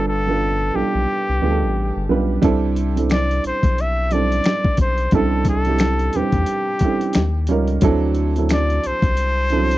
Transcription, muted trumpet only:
0.08 A4
0.76 G4
3.13 D5
3.47 C5
3.81 E5
4.12 D5
4.81 C5
5.14 A4
5.49 A4
6.16 G4
8.53 D5
8.87 C5

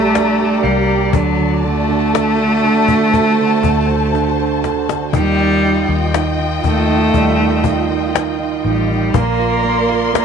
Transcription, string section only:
Already playing: G4 D5 A#5
1.13 F#4 A5
3.13 C5
5.13 F4 D#5 G5
9.14 A#4 D5 C6

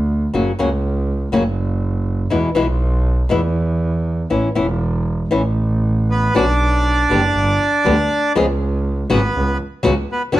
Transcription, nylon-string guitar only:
0.34 C#3 F#3 A#3 C#4 F#4
0.59 C#3 F#3 A#3 C#4 F#4
1.32 C#3 F#3 A#3 C#4 F#4
2.30 B2 E3 G#3 B3 E4
2.55 B2 E3 G#3 B3 E4
3.29 B2 E3 G#3 B3 E4
4.30 E3 B3 C#4 E4
4.55 E3 B3 C#4 E4
5.31 E3 B3 C#4 E4
6.34 B2 D3 B3 C#4 F#4
7.10 D3 G3 B3 G4
7.85 D3 G3 B3 G4
8.35 C#3 F3 G#3 B3 G#4
9.10 C#3 F#3 B3 C#4 F#4
9.83 C#3 F#3 B3 C#4 F#4
10.32 D3 B3 C#4 F#4

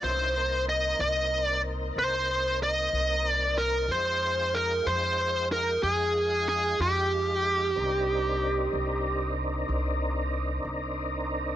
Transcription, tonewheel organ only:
0.02 C#4 D#4 E4 A#4
0.36 A#3 C4 D#4 A#4
3.88 G#3 D#4 F4 G5
7.76 C4 D4 D#4 A#4

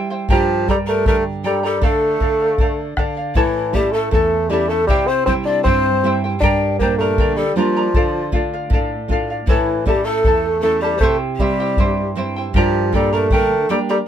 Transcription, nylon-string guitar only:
Already playing: G3
0.29 G2
0.68 G3
1.06 D3
1.44 G3
1.81 D3
2.20 D3
2.58 D3
2.97 D3
3.35 A2
3.73 A3 C#4 E4
4.11 E2
4.50 A3 C#4 E4
4.89 C3
5.26 G3 C4 E4
5.65 G2
6.03 G3 C4 E4
6.42 G2
6.80 A#2 G3 D4
7.18 D3
7.56 G3 A#3 D4
7.95 D3
8.32 A3 D4 F4
8.70 A2
9.08 A3 D4 F4
9.47 A2
9.86 A3 C#4 E4
10.25 E2
10.62 A3 C#4 E4
11.01 C3
11.39 G3 C4 E4
11.78 G2
12.15 G3 C4 E4
12.54 G2
12.92 A#2 G3 D4
13.31 D3
13.69 G3 A#3 D4

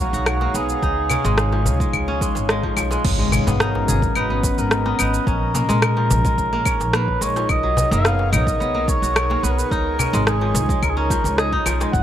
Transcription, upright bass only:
0.13 B1
0.54 B1
0.83 C#2
1.25 G#1
1.66 C#2
1.94 C#2
2.36 G#1
2.77 B1
3.04 G#1
3.47 G#2
3.88 G#1
4.16 G#1
4.58 G#1
5.00 G#1
5.27 A#1
5.69 A#2
6.11 A#1
6.38 A#1
6.80 A#1
7.21 A#1
7.49 B1
7.91 F#1
8.33 B1
8.60 B1
9.02 B1
9.43 B1
9.72 C#2
10.13 G#1
10.55 C#2
10.82 C#2
11.24 C#2
11.66 B1
11.93 G#1

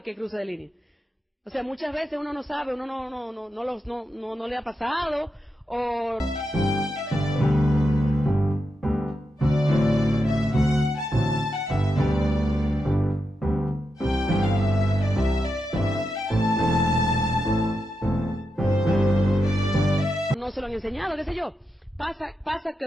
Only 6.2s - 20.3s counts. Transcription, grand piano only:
6.54 G1 G2 E3 G3 C4 G4
7.11 G1 G2 D3 G3 B3 G4
7.40 D2 D3 G3 B3 G4
8.25 G1 G2 D3 G3 B3 G4
8.83 D2 D3 G3 B3 G4
9.41 D2 D3 A3 C4 F#4
9.67 A1 A2 D3 A3 C4
9.71 F#4
10.54 D2 D3 A3 C4 F#4
11.12 A1 A2 D3 A3 C4 F#4
11.70 G1 G2 D3 G3 B3 G4
11.97 D2 D3 G3 B3 G4
12.85 G1 G2 D3 G3 B3 G4
13.42 D2 D3 G3 B3 G4
14.00 C2 C3 E3 G3 C4 G4
14.27 G1 G2 E3 G3 C4 G4
15.16 C2 C3 E3 G3 C4 G4
15.73 G1 G2 E3 G3 C4 G4
16.30 A1 A2 E3 A3 C4 A4
16.57 E1 E2 E3 A3 C4
16.61 A4
17.45 A1 A2 E3 A3 C4 A4
18.02 E1 E2 E3 A3 C4 A4
18.58 G1 G2 E3 G3 C4 G4
18.85 G1 G2 E3 G3 C4 G4
19.74 G1 G2 D3 G3 B3 G4
20.30 D2 D3 G3 B3 G4

